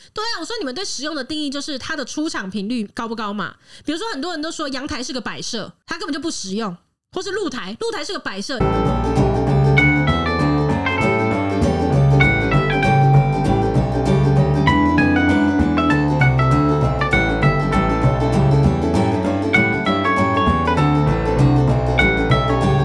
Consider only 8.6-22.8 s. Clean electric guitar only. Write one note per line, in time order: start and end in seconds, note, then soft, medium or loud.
8.60 9.16 A4 medium
9.78 10.07 F#5 loud
10.07 10.25 E5 loud
10.26 10.89 D5 medium
10.86 10.97 C5 medium
10.98 11.56 A4 medium
12.21 12.51 F#5 loud
12.51 12.70 E5 medium
12.70 12.81 G5 loud
12.83 14.32 G5 loud
14.67 14.98 B5 loud
14.98 15.16 G#5 loud
15.16 15.78 F#5 loud
15.78 15.90 E5 loud
15.90 16.21 A5 loud
16.21 16.26 F#5 loud
16.39 17.01 E5 medium
17.01 17.06 D5 medium
17.13 17.42 F#5 medium
17.43 17.71 E5 medium
17.73 19.21 A4 medium
19.54 19.86 F#5 loud
19.86 20.05 E5 loud
20.05 20.36 C#5 loud
20.37 20.67 C#5 medium
20.67 20.72 B4 loud
20.77 21.34 A4 medium
21.99 22.31 F#5 loud
22.31 22.49 E5 loud
22.49 22.85 C#5 loud